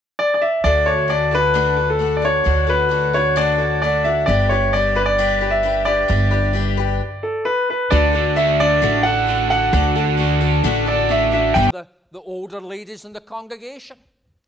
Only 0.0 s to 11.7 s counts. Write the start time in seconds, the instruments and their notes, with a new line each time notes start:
0.19 grand piano D5
0.34 grand piano D5
0.42 grand piano E5
0.64 upright bass D2, twelve-string acoustic guitar D3 A3 D4 F#4 A4, grand piano D5
0.86 twelve-string acoustic guitar D4 F#4 A4, grand piano C#5
1.08 twelve-string acoustic guitar A3 D4 F#4 A4, grand piano D5
1.31 twelve-string acoustic guitar D4 F#4 A4, grand piano B4
1.54 twelve-string acoustic guitar D3 A3 D4 F#4 A4
1.76 twelve-string acoustic guitar D4 F#4 A4
1.90 grand piano A4
1.99 twelve-string acoustic guitar A3 D4 F#4 A4
2.17 grand piano D5
2.22 twelve-string acoustic guitar D4 F#4 A4, grand piano C#5
2.44 upright bass D2, twelve-string acoustic guitar D3 A3 D4 F#4 A4
2.67 twelve-string acoustic guitar D4 F#4 A4, grand piano B4
2.89 twelve-string acoustic guitar A3 D4 F#4 A4
3.13 twelve-string acoustic guitar D4 F#4 A4, grand piano C#5
3.36 twelve-string acoustic guitar D3 A3 D4 F#4 A4, grand piano D5
3.58 twelve-string acoustic guitar D4 F#4 A4
3.82 twelve-string acoustic guitar A3 D4 F#4 A4, grand piano D5
4.04 twelve-string acoustic guitar D4 F#4 A4, grand piano E5
4.26 upright bass G1, twelve-string acoustic guitar G3 D4 G4 B4, grand piano D5
4.49 twelve-string acoustic guitar D4 G4 B4, grand piano C#5
4.73 twelve-string acoustic guitar G3 D4 G4 B4, grand piano D5
4.95 twelve-string acoustic guitar D4 G4 B4, grand piano B4
5.06 grand piano D5
5.18 twelve-string acoustic guitar G3 D4 G4 B4
5.41 twelve-string acoustic guitar D4 G4 B4
5.51 grand piano E5
5.63 twelve-string acoustic guitar G3 D4 G4 B4
5.85 twelve-string acoustic guitar D4 G4 B4, grand piano D5
6.08 upright bass G1, twelve-string acoustic guitar G3 D4 G4 B4
6.31 twelve-string acoustic guitar D4 G4 B4
6.53 twelve-string acoustic guitar G3 D4 G4 B4
6.77 twelve-string acoustic guitar D4 G4 B4
7.23 grand piano A4
7.45 grand piano B4
7.70 grand piano B4
7.91 upright bass D2, twelve-string acoustic guitar D3 A3 D4 F#4 A4, grand piano D5
8.13 twelve-string acoustic guitar D4 F#4 A4
8.36 twelve-string acoustic guitar A3 D4 F#4 A4, grand piano E5
8.60 overdriven electric guitar D3, twelve-string acoustic guitar D4 F#4 A4, grand piano D5
8.82 upright bass A1, twelve-string acoustic guitar D3 A3 D4 F#4 A4
9.03 twelve-string acoustic guitar F#4 A4, grand piano F#5
9.08 twelve-string acoustic guitar D4
9.27 twelve-string acoustic guitar A3 D4 F#4 A4
9.50 overdriven electric guitar D3, twelve-string acoustic guitar D4 F#4 A4, grand piano F#5
9.73 upright bass D2, twelve-string acoustic guitar D3 A3 D4 F#4 A4
9.96 twelve-string acoustic guitar D4 F#4 A4
10.17 twelve-string acoustic guitar A3 D4 F#4 A4
10.41 overdriven electric guitar D3, twelve-string acoustic guitar D4 F#4 A4
10.64 upright bass A1, twelve-string acoustic guitar D3 A3 D4 F#4 A4
10.86 twelve-string acoustic guitar D4 F#4 A4, grand piano D5
11.09 twelve-string acoustic guitar A3 D4 F#4 A4, grand piano E5
11.32 overdriven electric guitar D3, twelve-string acoustic guitar D4 F#4 A4, grand piano E5
11.54 upright bass G1, twelve-string acoustic guitar G3 D4 G4 B4, grand piano G5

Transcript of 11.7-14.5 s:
the, the older ladies in the congregation.